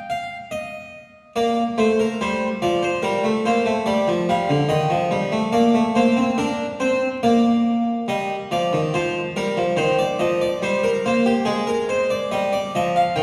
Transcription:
0.10 0.35 F5 medium
0.51 1.33 D#5 medium
1.36 1.62 A#3 medium
1.36 1.62 D5 medium
1.78 2.04 A3 medium
1.78 1.98 C5 medium
1.99 2.19 A#4 medium
2.21 2.47 G3 medium
2.21 2.47 C5 medium
2.62 2.88 F3 medium
2.62 2.82 D5 medium
2.83 3.03 C5 medium
3.02 3.23 G3 medium
3.02 3.29 A#4 medium
3.24 3.44 A3 medium
3.45 3.66 A#3 medium
3.45 3.71 C5 medium
3.66 3.86 A3 medium
3.86 4.07 G3 medium
3.86 4.12 D5 medium
4.08 4.28 F3 medium
4.29 4.49 G3 medium
4.29 4.55 F5 medium
4.49 4.70 D3 medium
4.69 4.90 D#3 medium
4.69 5.51 D#5 medium
4.90 5.11 F3 medium
5.11 5.32 G3 medium
5.32 5.53 A3 medium
5.52 5.74 A#3 medium
5.52 5.79 D5 medium
5.74 5.95 A3 medium
5.95 6.17 A#3 medium
5.95 6.22 C5 medium
6.17 6.38 C4 medium
6.38 6.64 D4 medium
6.38 6.65 A#4 medium
6.80 7.07 C4 medium
6.80 7.07 C5 medium
7.23 8.06 A#3 medium
7.23 8.06 D5 medium
8.08 8.34 G3 medium
8.08 8.35 D#5 medium
8.51 8.71 F3 medium
8.51 8.78 D5 medium
8.73 8.93 D#3 medium
8.94 9.20 F3 medium
8.94 9.20 C5 medium
9.36 9.56 G3 medium
9.36 9.62 A#4 medium
9.57 9.77 F3 medium
9.77 10.03 D#3 medium
9.77 9.98 C5 medium
9.99 10.19 D5 medium
10.19 10.46 F3 medium
10.19 10.40 D#5 medium
10.41 10.62 D5 medium
10.62 10.89 G3 medium
10.62 10.83 C5 medium
10.83 11.04 A#4 medium
11.06 11.32 A#3 soft
11.06 11.26 C5 medium
11.26 11.46 G4 medium
11.45 12.28 G#3 medium
11.45 11.67 G#4 medium
11.67 11.88 A#4 medium
11.89 12.10 C5 medium
12.10 12.31 D5 medium
12.31 12.58 G3 medium
12.31 12.52 D#5 medium
12.53 12.73 D5 medium
12.75 13.01 F3 medium
12.75 12.95 D#5 medium
12.96 13.16 F5 medium
13.16 13.23 D#3 medium
13.16 13.23 G5 medium

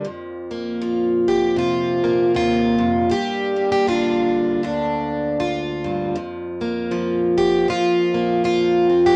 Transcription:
0.05 2.34 F2 medium
0.51 2.03 A#3 soft
0.82 3.13 F3 medium
1.28 1.58 G4 medium
1.56 3.06 C3 medium
1.56 2.35 F4 medium
2.04 3.56 A#3 soft
2.35 2.78 D#2 medium
2.35 3.11 F4 loud
2.78 3.10 F2 medium
3.10 4.63 G2 medium
3.10 3.71 G4 loud
3.56 6.12 A#3 soft
3.72 3.87 G4 loud
3.87 6.16 D3 medium
3.87 4.64 F4 medium
4.63 6.15 D2 medium
4.63 5.39 D4 medium
5.40 6.16 F4 medium
5.84 6.16 G2 medium
6.16 7.67 F2 medium
6.61 8.13 A#3 soft
6.91 8.43 F3 medium
7.38 7.68 G4 loud
7.68 9.16 F2 medium
7.68 8.44 F4 loud
8.14 9.16 A#3 soft
8.44 9.16 F3 medium
8.44 9.05 F4 medium
8.90 9.16 C4 soft
9.06 9.16 G4 medium

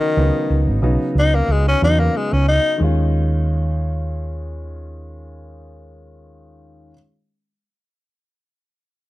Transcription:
0.00 0.80 D#3 medium
0.16 0.30 C#2 medium
0.16 0.78 C#3 medium
0.16 0.78 F#3 medium
0.16 0.78 B3 soft
0.16 0.79 D#4 medium
0.50 0.68 C#2 medium
0.67 0.79 G#1 medium
0.82 0.96 B1 medium
0.82 1.74 C#3 medium
0.82 1.74 F#3 medium
0.82 1.75 B3 medium
0.82 1.75 D#4 medium
1.15 1.41 C#2 medium
1.15 1.36 D#4 medium
1.35 1.53 A#3 medium
1.48 1.74 C#2 medium
1.48 1.66 G#3 medium
1.68 1.82 C#4 medium
1.81 2.07 E2 medium
1.81 2.73 C#3 medium
1.81 2.74 F#3 soft
1.81 2.74 B3 soft
1.81 2.74 D#4 medium
1.81 2.01 D#4 medium
1.99 2.18 A#3 medium
2.17 2.34 G#3 medium
2.33 2.58 C#2 medium
2.33 2.47 C#4 medium
2.48 2.80 D#4 medium
2.78 6.92 D#2 medium
2.78 6.90 D#3 medium
2.78 6.91 G#3 medium
2.82 6.92 C#4 medium
2.82 6.93 F4 medium

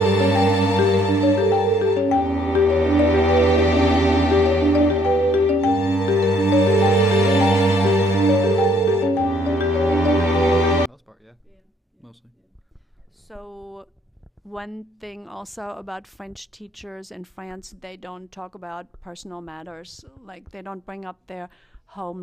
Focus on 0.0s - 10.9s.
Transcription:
0.00 1.95 G2 medium
0.00 1.93 A#3 medium
0.00 1.93 A5 medium
0.05 0.25 G4 medium
0.12 0.33 A#4 medium
0.20 0.39 C#4 medium
0.20 0.39 C#5 medium
0.35 0.54 G5 medium
0.43 0.64 A#4 medium
0.49 0.69 C#4 medium
0.73 0.95 A#4 medium
0.79 0.98 G4 medium
0.94 1.13 A#4 medium
1.04 1.26 A#4 medium
1.08 1.27 D4 medium
1.23 1.42 C#5 medium
1.35 1.57 G4 medium
1.35 1.57 A4 medium
1.35 1.57 A#4 soft
1.52 1.71 A#4 medium
1.52 1.71 G5 medium
1.66 1.86 A4 medium
1.66 1.87 A#4 soft
1.82 2.01 G4 medium
1.96 2.16 C#4 medium
1.96 2.16 C#5 medium
2.11 5.49 E2 medium
2.11 5.45 D4 medium
2.11 2.33 G4 soft
2.11 5.46 G4 medium
2.11 2.30 G5 medium
2.26 2.45 C#4 medium
2.42 2.63 G4 soft
2.55 2.74 G4 medium
2.70 2.94 G4 medium
2.70 2.89 C#5 medium
2.85 3.04 D4 medium
2.99 3.25 G4 medium
2.99 3.19 D5 medium
3.14 3.33 G4 medium
3.29 3.48 B4 medium
3.29 3.48 G5 medium
3.34 3.56 G4 medium
3.44 3.63 G4 medium
3.58 3.77 G4 medium
3.65 3.86 G4 medium
3.72 3.92 C#4 medium
3.72 3.92 D5 medium
3.87 4.07 G5 medium
3.96 4.17 G4 medium
4.02 4.21 C#4 medium
4.27 4.48 G4 medium
4.31 4.51 G4 medium
4.46 4.65 C#5 medium
4.57 4.79 G4 medium
4.61 4.80 D4 medium
4.75 4.95 D5 medium
4.88 5.10 G4 soft
4.88 5.10 G4 medium
5.05 5.24 B4 medium
5.05 5.24 G5 medium
5.19 5.40 G4 soft
5.19 5.39 G4 medium
5.34 5.54 G4 medium
5.49 5.68 C#4 medium
5.49 5.68 D5 medium
5.64 9.01 G2 medium
5.64 8.98 A#3 medium
5.64 5.86 A#4 soft
5.64 5.83 G5 medium
5.64 8.98 A5 medium
5.79 5.98 C#4 medium
5.95 6.17 A#4 soft
6.08 6.27 G4 medium
6.23 6.42 A#4 medium
6.23 6.47 A#4 medium
6.38 6.57 D4 medium
6.52 6.71 C#5 medium
6.57 6.78 A#4 medium
6.67 6.86 G4 medium
6.67 6.86 A4 medium
6.82 7.01 A#4 medium
6.82 7.01 G5 medium
6.87 7.09 A#4 medium
6.96 7.16 A4 medium
7.11 7.30 G4 medium
7.18 7.39 A#4 medium
7.26 7.45 C#4 medium
7.26 7.45 C#5 medium
7.41 7.60 G5 medium
7.48 7.70 A#4 medium
7.55 7.74 C#4 medium
7.79 8.01 A#4 medium
7.85 8.04 G4 medium
7.99 8.19 A#4 medium
8.10 8.31 A#4 medium
8.14 8.33 D4 medium
8.29 8.48 C#5 medium
8.41 8.63 G4 medium
8.41 8.63 A4 medium
8.41 8.62 A#4 soft
8.58 8.77 A#4 medium
8.58 8.77 G5 medium
8.72 8.92 A4 medium
8.72 8.93 A#4 soft
8.87 9.07 G4 medium
9.02 9.21 C#4 medium
9.02 9.21 C#5 soft
9.17 10.86 E2 medium
9.17 10.86 D4 medium
9.17 9.39 G4 soft
9.17 10.86 G4 medium
9.17 9.36 G5 medium
9.31 9.51 C#4 medium
9.46 9.69 G4 soft
9.46 9.66 D5 medium
9.61 9.80 G4 medium
9.75 10.00 G4 medium
9.75 9.95 C#5 medium
9.90 10.10 D4 medium
10.05 10.31 G4 medium
10.05 10.24 D5 medium
10.20 10.39 G4 soft
10.35 10.54 B4 medium
10.35 10.54 G5 medium
10.39 10.61 G4 medium
10.49 10.68 G4 medium
10.64 10.83 G4 medium
10.71 10.86 G4 medium
10.78 10.86 C#4 medium
10.78 10.86 D5 soft

